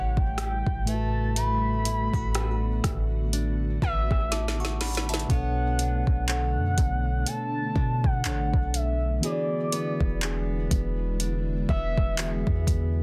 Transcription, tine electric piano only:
Already playing: A2 A3 G4 B4 E5
0.84 A2 A3 E4 B4
0.90 F#4 E5
4.32 A5 D6
4.60 F#5 C#6
4.81 F#5 B5
5.09 E5 A5
5.27 B2 B3 D4
5.31 A4 C#5
9.21 E3 B3 F#4 G#4
9.26 C#5
9.32 D5
12.17 E3 B3 F#4 G#4 E5

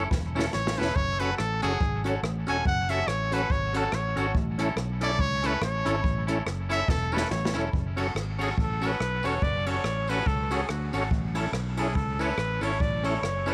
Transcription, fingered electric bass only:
0.11 E1
0.55 A1
0.79 E1
0.96 F#1
1.40 A1
1.64 F#1
1.81 G#1
2.23 A1
2.48 E1
2.66 F#1
3.07 A1
3.50 G#1
3.92 A1
4.17 G#1
4.34 A1
4.76 B1
5.19 C#2
5.61 A1
5.86 G#1
6.04 A1
6.46 F#1
6.88 E1
7.31 A1
7.54 E1
7.73 F#1
8.15 G#1
8.57 A1
9.00 B1
9.24 E1
9.42 F#1
9.84 A1
10.26 C#2
10.69 D2
10.94 G#1
11.11 A1
11.52 B1
11.96 C#2
12.37 A1
12.61 G#1
12.81 A1
13.22 F#1

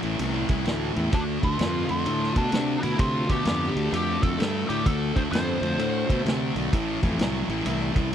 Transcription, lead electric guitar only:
1.14 D4
1.44 F4
1.91 F4
2.38 D4
2.83 E4
3.00 F4
3.30 G4
3.93 G4
4.23 A4
4.69 G4
4.87 A4
5.16 C5
5.32 C5

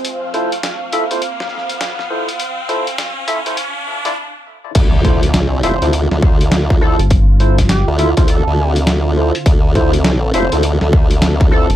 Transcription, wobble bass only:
4.75 D2
5.36 C#2
5.64 F1
5.82 D2
6.11 D2
7.88 D2
8.17 D2
8.47 D2
9.46 D2
10.34 F1
10.53 D2
10.82 D2

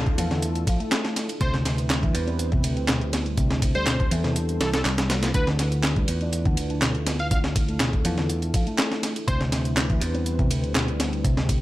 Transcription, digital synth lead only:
1.41 C5
3.75 C5
4.61 A4
4.74 A4
5.35 B4
7.20 F5
7.32 F5
9.28 C5

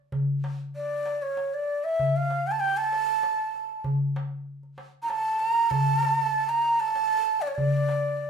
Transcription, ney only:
0.76 D5
1.22 C#5
1.54 D5
1.84 E5
2.17 F5
2.47 G5
2.51 A5
2.60 G5
2.77 A5
5.03 A#5
5.09 A5
5.40 A#5
5.70 A5
6.49 A#5
6.80 A5
7.42 D5
7.47 C#5
7.55 D5

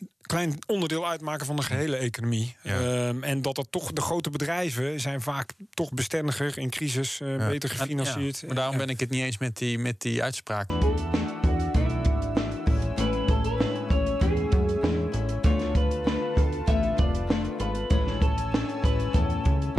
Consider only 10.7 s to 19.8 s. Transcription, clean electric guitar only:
Already playing: B4
10.83 A4
11.44 F#4
11.75 E4
13.01 B4
13.30 A4
13.45 B4
13.91 C#5
14.22 G#4
15.46 C#5
15.77 B4
16.07 B4
16.38 A4
16.68 E5
16.99 D5
17.61 B4
17.91 B4
18.23 A4
18.85 B4
19.15 A4

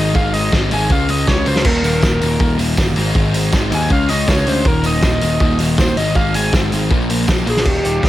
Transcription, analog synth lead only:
Already playing: D#5
0.15 F5
0.34 D#5
0.73 G#5
0.92 F5
1.10 D#5
1.28 C#5
1.48 C5
1.66 A#4
1.85 A#4
3.74 G#5
3.92 F5
4.09 D#5
4.28 C#5
4.48 C5
4.67 A#4
4.86 D#5
5.79 C5
5.97 D#5
6.16 F5
6.35 G#5
7.49 G#4
7.67 G4

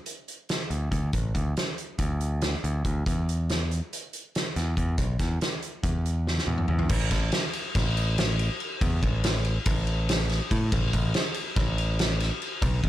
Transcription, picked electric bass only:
0.70 D2
0.91 D2
1.13 A1
1.35 D2
1.99 D2
2.64 D2
2.85 D2
3.06 E2
4.56 E2
4.77 E2
4.98 B1
5.20 E2
5.83 E2
6.47 E2
6.69 E2
6.90 A1
7.11 A1
7.75 A1
8.81 E2
9.02 A1
9.66 A1
10.51 A2
10.72 A1
10.94 A1
11.56 A1
12.62 B1
12.84 A1

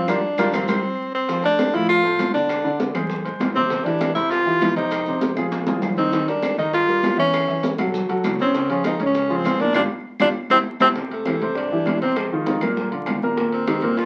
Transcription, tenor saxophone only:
Already playing: C4
0.09 D4
0.54 C4
1.15 C4
1.45 D4
1.75 E4
1.89 F4
2.34 D4
3.55 C4
3.84 D4
4.15 E4
4.30 F4
4.77 D#4
5.98 C4
6.28 D4
6.59 D#4
6.74 F4
7.19 C#4
8.41 C4
8.71 C#4
8.86 D#4
9.06 C#4
9.36 C4
9.61 D4
9.75 D4
10.21 D4
10.51 C4
10.81 C4
11.13 A3
11.56 D4
12.02 C4
12.17 G#3
13.53 C4
13.98 F4

